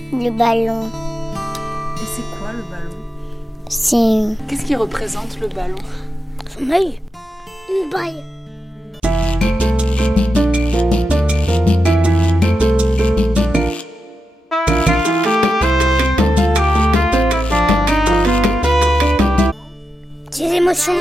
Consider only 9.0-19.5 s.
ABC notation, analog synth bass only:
X:1
M:4/4
L:1/8
Q:1/4=159
K:F
V:1 name="Analog synth bass" clef=bass
F,,,3 C,,3 B,,,2- | B,,,3 D,,2 E,, F,,2- | F,,3 C,,3 B,,,2 | B,,, z4 z B,,, B,,, |
z3 C,,3 D,,2- | D,,3 A,,,3 G,,,2- | G,,,3 D,,3 C,,2 |]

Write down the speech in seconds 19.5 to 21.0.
Ses émotions.